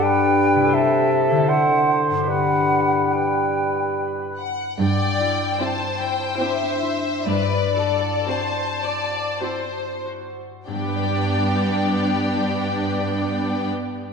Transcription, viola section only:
5.61 6.20 C4 soft
5.61 6.20 E4 soft
6.40 7.05 C4 soft
6.40 7.05 E4 soft
8.29 9.14 C4 soft
8.29 9.14 F#4 soft
9.41 10.41 C4 soft
9.41 10.41 F#4 soft
10.67 13.68 B3 soft
10.67 13.68 D4 soft

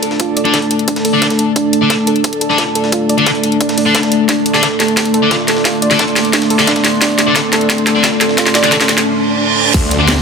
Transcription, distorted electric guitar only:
0.45 0.57 D4 medium
0.45 0.57 A4 medium
0.45 0.57 D5 medium
1.13 1.25 D4 medium
1.13 1.25 A4 medium
1.13 1.25 D5 loud
1.81 1.93 D4 medium
1.81 1.93 A4 medium
1.81 1.93 D5 medium
2.50 2.61 D4 medium
2.50 2.61 A4 medium
2.50 2.61 D5 loud
3.18 3.29 D4 medium
3.18 3.29 A4 medium
3.18 3.29 D5 medium
3.86 3.97 D4 medium
3.86 3.97 A4 medium
3.86 3.97 D5 loud
4.54 4.66 D4 medium
4.54 4.66 A4 medium
4.54 4.66 D5 medium
5.22 5.34 D4 medium
5.22 5.34 A4 medium
5.22 5.34 D5 loud
5.90 6.02 D4 medium
5.90 6.02 A4 medium
5.90 6.02 D5 medium
6.58 6.70 D4 medium
6.58 6.70 A4 medium
6.58 6.70 D5 loud
7.27 7.38 D4 medium
7.27 7.38 A4 medium
7.27 7.38 D5 medium
7.95 8.07 D4 medium
7.95 8.07 A4 medium
7.95 8.07 D5 loud
8.63 8.75 D4 medium
8.63 8.75 A4 medium
8.63 8.75 D5 medium
9.99 10.11 D4 medium
9.99 10.11 A4 medium
9.99 10.11 D5 medium

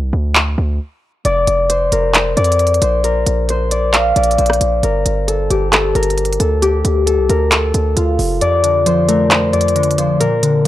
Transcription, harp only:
1.25 2.36 D5 medium
1.70 2.13 C5 medium
1.92 3.04 A#4 medium
2.14 2.81 C5 medium
2.37 3.71 D5 medium
2.82 3.50 C5 medium
3.04 4.84 A#4 loud
3.50 4.38 C5 medium
3.71 4.16 D5 medium
3.93 5.59 F5 loud
4.16 6.01 D5 medium
4.39 6.37 C5 medium
4.84 5.34 A#4 loud
5.28 5.72 A4 medium
5.50 6.62 G4 medium
5.72 6.01 A4 medium
5.95 6.46 A#4 medium
6.40 7.06 A4 medium
6.62 8.97 G4 loud
7.06 7.36 A4 medium
7.30 7.57 A#4 medium
7.51 9.15 A4 medium
7.97 10.49 F4 medium
8.41 9.53 D5 medium
8.86 9.30 C5 medium
9.09 10.20 A#4 medium
9.30 9.98 C5 medium
9.53 10.68 D5 medium
9.98 10.66 C5 medium
10.20 10.68 A#4 loud

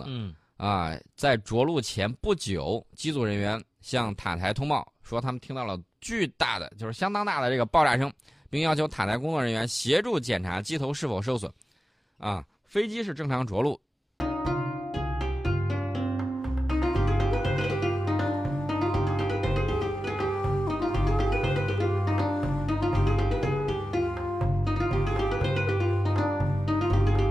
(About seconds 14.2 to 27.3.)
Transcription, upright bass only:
14.45 14.64 C3 medium
14.95 15.33 C2 medium
15.46 16.22 G2 medium
16.45 16.83 C2 medium
16.95 17.33 G1 medium
17.45 18.21 G2 medium
18.45 18.83 G1 medium
18.95 19.33 G1 loud
19.45 19.64 G1 medium
19.70 20.27 D2 medium
20.45 20.82 G1 medium
20.95 21.32 G1 medium
21.43 22.20 G2 medium
22.43 22.81 G1 medium
22.94 23.32 G1 medium
23.43 23.62 G1 medium
23.68 24.25 D2 medium
24.43 24.80 G1 medium
24.91 25.29 G1 medium
25.41 26.17 G2 medium
26.40 26.79 G1 medium
26.90 27.28 G1 loud

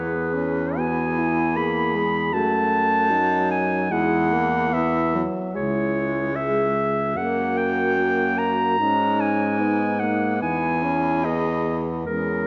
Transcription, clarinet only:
0.00 0.79 B4 medium
0.77 1.58 G#5 medium
1.56 2.35 B5 medium
2.33 3.50 A5 medium
3.51 3.93 G#5 medium
3.91 4.75 F#5 medium
4.73 5.27 E5 medium
5.55 6.37 C#5 medium
6.36 7.18 E5 medium
7.16 7.59 F#5 medium
7.57 8.40 G5 medium
8.38 9.22 A#5 medium
9.20 10.01 G#5 medium
10.00 10.41 F#5 medium
10.42 11.26 G#5 medium
11.25 11.79 D#5 medium
12.06 12.46 A#4 medium

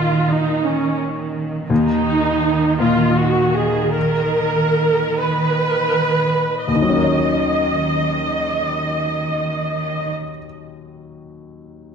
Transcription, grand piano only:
0.00 1.71 A#2 soft
1.70 3.91 D#2 soft
2.80 6.68 A#2 soft
6.68 10.09 D#2 soft
6.75 10.16 D#3 soft
6.82 10.23 F#3 soft
6.89 10.30 C#4 soft
6.96 10.37 A#4 soft
7.03 10.44 C#5 soft

